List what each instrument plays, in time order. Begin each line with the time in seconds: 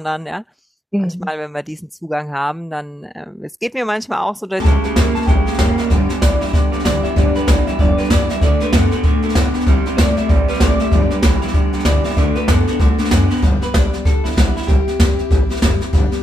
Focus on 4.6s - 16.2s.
4.62 upright bass C#2, steel-string acoustic guitar C#3 G3 A#3 E4 G4, clean electric guitar C#3 A5, kick, snare
4.66 clean electric guitar G#3
4.83 clean electric guitar C#3 G#3, steel-string acoustic guitar A#3 E4 G4, muted upright bass stroke, snare
4.96 upright bass E2, steel-string acoustic guitar C#3 G3 A#3 E4 G4, clean electric guitar C#3 A#3, kick, snare, hi-hat pedal
5.15 clean electric guitar C#3 A#3 A5, steel-string acoustic guitar A#3 E4 G4, muted upright bass stroke, snare
5.22 snare
5.27 upright bass A#1, clean electric guitar C#3 G#3 G5, steel-string acoustic guitar G3 A#3 E4 G4, kick, snare
5.46 clean electric guitar C#3 G#3, steel-string acoustic guitar A#3 E4 G4, muted upright bass stroke, snare
5.53 snare
5.58 upright bass F#1, steel-string acoustic guitar C#3 G3 A#3 E4 G4, clean electric guitar C#3 A#3, kick, snare, hi-hat pedal
5.78 clean electric guitar C#3 A#3, steel-string acoustic guitar A#3 E4 G4, muted upright bass stroke, snare
5.90 upright bass G1, clean electric guitar G2 D3, steel-string acoustic guitar G2 D3 G3 B3 D4 G4, kick, snare
6.09 clean electric guitar G2 D3, steel-string acoustic guitar G3 B3 D4 G4, muted upright bass stroke, snare
6.21 upright bass B1, clean electric guitar G2 E3 D5, steel-string acoustic guitar G2 D3 G3 B3 D4 G4, kick, snare, hi-hat pedal
6.40 clean electric guitar G2 E3 E5, steel-string acoustic guitar G3 B3 D4 G4, muted upright bass stroke, snare
6.47 snare
6.53 upright bass D2, clean electric guitar G2 D3 D5, steel-string acoustic guitar G3 B3 D4 G4, kick, snare
6.72 upright bass D2, clean electric guitar G2 D3 B4, steel-string acoustic guitar G3 B3 D4 G4, snare
6.79 snare
6.84 upright bass D2, clean electric guitar G2 E3 D5, steel-string acoustic guitar G2 D3 G3 B3 D4 G4, kick, snare, hi-hat pedal
7.03 clean electric guitar G2 E3 E5, steel-string acoustic guitar G3 B3 D4 G4, muted upright bass stroke, snare
7.16 upright bass G1, clean electric guitar G2 D3 D5, steel-string acoustic guitar G2 D3 G3 B3 D4 G4, kick, snare
7.35 clean electric guitar G2 D3 B4, steel-string acoustic guitar G3 B3 D4 G4, muted upright bass stroke, snare
7.47 upright bass B1, steel-string acoustic guitar G2 D3 G3 B3 D4 G4, clean electric guitar G2 E3 D5, kick, snare, hi-hat pedal
7.67 clean electric guitar G2 E3 E5, steel-string acoustic guitar G3 B3 D4 G4, snare
7.79 upright bass F1, clean electric guitar G2 D3 D5, steel-string acoustic guitar G3 B3 D4 G4, kick, snare
7.97 clean electric guitar G2 D3 B4, steel-string acoustic guitar G3 B3 D4 G4, muted upright bass stroke, snare
8.04 snare
8.10 upright bass E2, steel-string acoustic guitar G2 D3 G3 B3 D4 G4, clean electric guitar G2 E3 D5, kick, snare, hi-hat pedal
8.29 clean electric guitar G2 E3 E5, steel-string acoustic guitar G3 B3 D4 G4, muted upright bass stroke, snare
8.41 upright bass D2, clean electric guitar D3 A3 D5, steel-string acoustic guitar D3 A3 D4 F#4 A4, kick, snare
8.60 clean electric guitar D3 A3 B4, steel-string acoustic guitar D4 F#4 A4, muted upright bass stroke, snare
8.73 upright bass F#2, clean electric guitar D3 B3 A4, steel-string acoustic guitar D3 A3 D4 F#4 A4, kick, snare, hi-hat pedal
8.91 clean electric guitar D3 B3, steel-string acoustic guitar D4 F#4 A4, muted upright bass stroke, snare
9.03 upright bass A2, clean electric guitar D3 A3, steel-string acoustic guitar A3 D4 F#4 A4, kick, snare
9.22 clean electric guitar D3 A3, steel-string acoustic guitar D4 F#4 A4, snare
9.29 snare
9.35 upright bass A2, steel-string acoustic guitar D3 A3 D4 F#4 A4, clean electric guitar D3 B3, kick, snare, hi-hat pedal
9.54 clean electric guitar D3 B3, steel-string acoustic guitar D4 F#4 A4, muted upright bass stroke, snare
9.60 snare
9.66 upright bass C2, steel-string acoustic guitar C3 G3 C4 E4 G4, clean electric guitar C3 G3, kick, snare
9.86 clean electric guitar C3 G3, steel-string acoustic guitar C4 E4 G4, snare
9.97 upright bass E2, steel-string acoustic guitar C3 G3 C4 E4 G4, clean electric guitar C3 A3 D5, kick, snare, hi-hat pedal
10.17 clean electric guitar C3 A3 E5, steel-string acoustic guitar C4 E4 G4, muted upright bass stroke, snare
10.29 upright bass A1, clean electric guitar C3 G3 D5, steel-string acoustic guitar G3 C4 E4 G4, kick, snare
10.48 clean electric guitar C3 G3 B4, steel-string acoustic guitar C4 E4 G4, snare
10.54 snare
10.60 upright bass A1, steel-string acoustic guitar C3 G3 C4 E4 G4, clean electric guitar C3 A3 D5, kick, snare, hi-hat pedal
10.80 clean electric guitar C3 A3 E5, steel-string acoustic guitar C4 E4 G4, snare
10.91 upright bass G1, steel-string acoustic guitar G2 D3 G3 B3 D4 G4, clean electric guitar G2 D3 D5, kick, snare
11.11 clean electric guitar G2 D3 B4, steel-string acoustic guitar G3 B3 D4 G4, muted upright bass stroke, snare
11.22 upright bass B1, clean electric guitar G2 E3 D5, steel-string acoustic guitar G2 D3 G3 B3 D4 G4, kick, snare, hi-hat pedal
11.42 clean electric guitar G2 E3 E5, steel-string acoustic guitar G3 B3 D4 G4, muted upright bass stroke, snare
11.48 snare
11.53 upright bass D2, clean electric guitar G2 D3 D5, steel-string acoustic guitar G3 B3 D4 G4, kick, snare
11.73 upright bass D2, clean electric guitar G2 D3 B4, steel-string acoustic guitar G3 B3 D4 G4, snare
11.79 snare
11.85 upright bass D2, clean electric guitar G2 E3 D5, steel-string acoustic guitar G2 D3 G3 B3 D4 G4, kick, snare, hi-hat pedal
12.04 clean electric guitar G2 E3 E5, steel-string acoustic guitar G3 B3 D4 G4, muted upright bass stroke, snare
12.10 snare
12.16 upright bass D2, steel-string acoustic guitar D3 A3 D4 F#4 A4, clean electric guitar D3 A3 D5, kick, snare
12.35 clean electric guitar D3 A3 B4, steel-string acoustic guitar D4 F#4 A4, snare
12.48 upright bass F#2, clean electric guitar D3 B3 A4, steel-string acoustic guitar D3 A3 D4 F#4 A4, kick, snare, hi-hat pedal
12.67 clean electric guitar D3 B3, steel-string acoustic guitar D4 F#4 A4, muted upright bass stroke, snare
12.79 upright bass C2, clean electric guitar D3 A3, steel-string acoustic guitar A3 D4 F#4 A4, kick, snare
12.98 clean electric guitar D3 A3, steel-string acoustic guitar D4 F#4 A4, muted upright bass stroke, snare
13.05 snare
13.11 upright bass F#2, steel-string acoustic guitar D3 A3 D4 F#4 A4, clean electric guitar D3 B3, kick, snare, hi-hat pedal
13.30 clean electric guitar D3 B3, steel-string acoustic guitar D4 F#4 A4, muted upright bass stroke, snare
13.37 snare
13.42 upright bass G1, steel-string acoustic guitar G2 D3 G3 B3 D4 G4, kick, snare
13.61 steel-string acoustic guitar G3 B3 D4 G4, clean electric guitar B4, muted upright bass stroke, snare
13.74 upright bass B1, steel-string acoustic guitar G2 D3 G3 B3 D4 G4, clean electric guitar D5, kick, snare, hi-hat pedal
13.93 steel-string acoustic guitar G3 B3 D4 G4, muted upright bass stroke, snare
14.05 upright bass D2, steel-string acoustic guitar G3 B3 D4 G4, clean electric guitar A4, kick, snare
14.24 upright bass D2, steel-string acoustic guitar G3 B3 D4 G4, clean electric guitar E4, snare
14.31 snare
14.36 upright bass B1, steel-string acoustic guitar G2 D3 G3 B3 D4 G4, kick, snare, hi-hat pedal
14.56 steel-string acoustic guitar G3 B3 D4 G4, clean electric guitar E4, muted upright bass stroke, snare
14.62 snare
14.67 upright bass C2, steel-string acoustic guitar C3 G3 C4 E4 G4, clean electric guitar G4, kick, snare
14.87 steel-string acoustic guitar C4 E4 G4, muted upright bass stroke, snare
14.99 upright bass E2, steel-string acoustic guitar C3 G3 C4 E4 G4, kick, snare, hi-hat pedal
15.19 steel-string acoustic guitar C4 E4 G4, muted upright bass stroke, snare
15.31 upright bass A1, steel-string acoustic guitar G3 C4 E4 G4, kick, snare
15.49 steel-string acoustic guitar C4 E4 G4, muted upright bass stroke, snare
15.56 snare
15.62 upright bass F#1, steel-string acoustic guitar C3 G3 C4 E4 G4, kick, snare, hi-hat pedal
15.80 steel-string acoustic guitar C4 E4 G4, muted upright bass stroke, snare
15.93 upright bass G1, steel-string acoustic guitar G2 D3 G3 B3 D4 G4, kick, snare
16.11 steel-string acoustic guitar G3 B3 D4 G4, muted upright bass stroke, snare